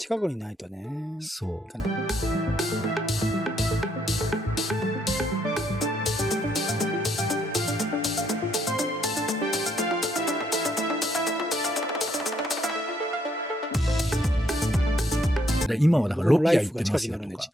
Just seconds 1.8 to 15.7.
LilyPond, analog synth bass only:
\new Staff \with { instrumentName = "Analog synth bass" } { \clef bass \time 4/4 \key a \minor \tempo 4 = 121 r8 a,,16 a,,16 r16 a,,16 r16 a,16 r8 a,,16 a,,16 r8 a,,16 a,,16 | r8 a,,16 a,,16 r16 a,,16 r16 a,16 r8 g,,16 a,,16 r8 a,,16 a,,16 | r8 a,,16 a,,16 r16 a,,16 r16 a,16 r8 a,,16 a,,16 r8 a,,16 a,,16 | r8 a,,16 a,,16 r16 a,,16 r16 a,16 r8 a,,16 a,,16 r8 a,,16 a,,16 |
r8 a,,16 a,,16 r16 a,,16 r16 a,16 r8 a,,16 a,,16 r8 a,,16 a,,16 | r8 a,,16 a,,16 r16 a,,16 r16 a,16 r2 | r8 a,,16 a,,16 r16 a,,16 r16 a,16 r8 a,,16 a,,16 r8 a,,16 a,,16 | }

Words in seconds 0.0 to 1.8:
近くにないとね。そう。